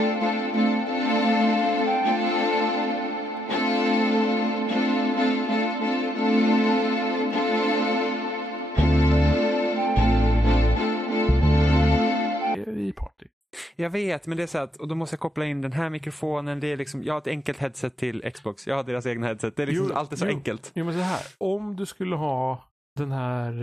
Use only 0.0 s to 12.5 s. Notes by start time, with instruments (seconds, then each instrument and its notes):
Already playing: string section A3 C4 D4 F4 A4
0.20 string section A3 C4 D4 F4 A4
0.52 string section A3 C4 D4 F4 A4
0.86 string section A3 C4 D4 F4 A4
1.21 flute F5
1.86 flute G5
2.04 string section A3 C4 D4 F4 A4
2.51 flute A5
3.49 string section A3 C4 D4 F4 A4
4.68 string section A3 C4 D4 F4 A4
5.14 string section A3 C4 D4 F4 A4
5.48 string section A3 C4 D4 F4 A4
5.80 string section A3 C4 D4 F4 A4
6.14 string section A3 C4 D4 F4 A4
7.32 string section A3 C4 D4 F4 A4
8.77 fingered electric bass D2, string section A3 C4 D4 F4 A4
9.10 flute D5
9.77 flute G5
9.96 fingered electric bass A1, string section A3 C4 D4 F4 A4
10.42 string section A3 C4 D4 F4 A4
10.75 string section A3 C4 D4 F4 A4
11.07 string section A3 C4 D4 F4 A4
11.28 fingered electric bass C2
11.41 fingered electric bass D2, string section A3 C4 D4 F4 A4
11.75 flute F5
12.41 flute G5